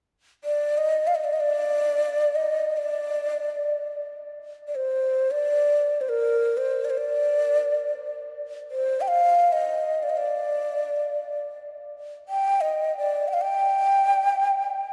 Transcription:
0, 0, Header, 1, 2, 480
1, 0, Start_track
1, 0, Tempo, 500000
1, 14326, End_track
2, 0, Start_track
2, 0, Title_t, "Ney"
2, 0, Program_c, 0, 77
2, 424, Note_on_c, 0, 74, 75
2, 745, Note_on_c, 0, 75, 69
2, 759, Note_off_c, 0, 74, 0
2, 1029, Note_on_c, 0, 77, 66
2, 1043, Note_off_c, 0, 75, 0
2, 1108, Note_on_c, 0, 75, 59
2, 1123, Note_off_c, 0, 77, 0
2, 1191, Note_on_c, 0, 74, 70
2, 1206, Note_off_c, 0, 75, 0
2, 1277, Note_on_c, 0, 75, 61
2, 1291, Note_off_c, 0, 74, 0
2, 1296, Note_off_c, 0, 75, 0
2, 1296, Note_on_c, 0, 75, 53
2, 1347, Note_on_c, 0, 74, 82
2, 1361, Note_off_c, 0, 75, 0
2, 2259, Note_on_c, 0, 75, 78
2, 2274, Note_off_c, 0, 74, 0
2, 2659, Note_on_c, 0, 74, 78
2, 2673, Note_off_c, 0, 75, 0
2, 3872, Note_off_c, 0, 74, 0
2, 4491, Note_on_c, 0, 74, 49
2, 4564, Note_on_c, 0, 72, 70
2, 4578, Note_off_c, 0, 74, 0
2, 5100, Note_on_c, 0, 74, 90
2, 5114, Note_off_c, 0, 72, 0
2, 5769, Note_on_c, 0, 72, 48
2, 5783, Note_off_c, 0, 74, 0
2, 5846, Note_on_c, 0, 70, 76
2, 5861, Note_off_c, 0, 72, 0
2, 6308, Note_on_c, 0, 72, 64
2, 6323, Note_off_c, 0, 70, 0
2, 6572, Note_on_c, 0, 74, 55
2, 6586, Note_off_c, 0, 72, 0
2, 6624, Note_on_c, 0, 72, 55
2, 6638, Note_off_c, 0, 74, 0
2, 6697, Note_on_c, 0, 74, 78
2, 6712, Note_off_c, 0, 72, 0
2, 7811, Note_off_c, 0, 74, 0
2, 8359, Note_on_c, 0, 72, 72
2, 8651, Note_on_c, 0, 79, 59
2, 8665, Note_off_c, 0, 72, 0
2, 8716, Note_on_c, 0, 77, 89
2, 8730, Note_off_c, 0, 79, 0
2, 9144, Note_on_c, 0, 75, 79
2, 9158, Note_off_c, 0, 77, 0
2, 9627, Note_on_c, 0, 74, 63
2, 9641, Note_off_c, 0, 75, 0
2, 9694, Note_on_c, 0, 75, 52
2, 9709, Note_off_c, 0, 74, 0
2, 9766, Note_on_c, 0, 74, 67
2, 9780, Note_off_c, 0, 75, 0
2, 11093, Note_off_c, 0, 74, 0
2, 11794, Note_on_c, 0, 79, 78
2, 12104, Note_on_c, 0, 75, 73
2, 12119, Note_off_c, 0, 79, 0
2, 12454, Note_off_c, 0, 75, 0
2, 12458, Note_on_c, 0, 74, 69
2, 12749, Note_on_c, 0, 79, 68
2, 12763, Note_off_c, 0, 74, 0
2, 12801, Note_on_c, 0, 77, 68
2, 12815, Note_off_c, 0, 79, 0
2, 12877, Note_on_c, 0, 79, 87
2, 12892, Note_off_c, 0, 77, 0
2, 14326, Note_off_c, 0, 79, 0
2, 14326, End_track
0, 0, End_of_file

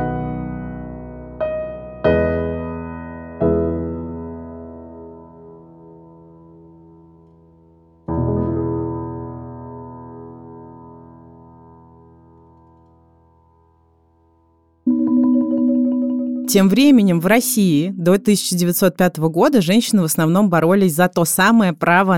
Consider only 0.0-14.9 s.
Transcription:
0, 0, Header, 1, 2, 480
1, 0, Start_track
1, 0, Key_signature, 4, "major"
1, 0, Tempo, 1123596
1, 359, Tempo, 1224490
1, 839, Time_signature, 4, 2, 24, 8
1, 839, Tempo, 1357466
1, 1319, Tempo, 1470588
1, 1799, Tempo, 1558442
1, 2279, Tempo, 1621622
1, 2759, Tempo, 1546392
1, 4199, Tempo, 1612903
1, 4840, End_track
2, 0, Start_track
2, 0, Title_t, "Grand piano"
2, 0, Program_c, 0, 0
2, 0, Control_c, 0, 64, 127
2, 0, Note_on_c, 0, 35, 43
2, 0, Note_on_c, 0, 51, 35
2, 0, Note_on_c, 0, 54, 34
2, 0, Note_on_c, 0, 59, 38
2, 0, Note_on_c, 0, 71, 57
2, 0, Note_on_c, 0, 75, 54
2, 0, Note_on_c, 0, 78, 66
2, 573, Note_off_c, 0, 71, 0
2, 574, Note_off_c, 0, 75, 0
2, 580, Note_on_c, 0, 75, 60
2, 586, Note_off_c, 0, 78, 0
2, 820, Note_off_c, 0, 35, 0
2, 820, Note_off_c, 0, 51, 0
2, 822, Note_off_c, 0, 54, 0
2, 822, Note_off_c, 0, 59, 0
2, 825, Note_off_c, 0, 75, 0
2, 831, Note_on_c, 0, 52, 33
2, 831, Note_on_c, 0, 75, 80
2, 832, Note_on_c, 0, 40, 39
2, 834, Note_on_c, 0, 68, 55
2, 834, Note_on_c, 0, 71, 57
2, 836, Note_on_c, 0, 59, 32
2, 837, Note_on_c, 0, 56, 30
2, 846, Control_c, 0, 64, 0
2, 916, Control_c, 0, 64, 127
2, 1302, Note_off_c, 0, 40, 0
2, 1302, Note_off_c, 0, 52, 0
2, 1303, Note_off_c, 0, 68, 0
2, 1303, Note_off_c, 0, 71, 0
2, 1304, Note_off_c, 0, 56, 0
2, 1304, Note_off_c, 0, 59, 0
2, 1313, Note_on_c, 0, 76, 49
2, 1315, Note_on_c, 0, 40, 33
2, 1316, Note_off_c, 0, 75, 0
2, 1316, Note_on_c, 0, 52, 27
2, 1317, Note_on_c, 0, 56, 27
2, 1317, Note_on_c, 0, 68, 36
2, 1318, Note_on_c, 0, 71, 36
2, 1319, Note_on_c, 0, 59, 28
2, 2510, Note_off_c, 0, 68, 0
2, 2510, Note_off_c, 0, 71, 0
2, 2520, Note_off_c, 0, 76, 0
2, 2746, Note_off_c, 0, 40, 0
2, 2747, Note_off_c, 0, 52, 0
2, 2747, Note_off_c, 0, 56, 0
2, 2748, Note_off_c, 0, 59, 0
2, 2761, Note_on_c, 0, 40, 41
2, 2769, Control_c, 0, 64, 0
2, 2790, Note_on_c, 0, 47, 34
2, 2821, Note_on_c, 0, 56, 32
2, 2849, Note_on_c, 0, 59, 36
2, 2857, Control_c, 0, 64, 127
2, 2881, Note_on_c, 0, 64, 33
2, 2910, Note_on_c, 0, 68, 33
2, 4082, Note_off_c, 0, 40, 0
2, 4110, Note_off_c, 0, 47, 0
2, 4142, Note_off_c, 0, 56, 0
2, 4170, Note_off_c, 0, 59, 0
2, 4201, Note_off_c, 0, 64, 0
2, 4229, Note_off_c, 0, 68, 0
2, 4840, End_track
0, 0, End_of_file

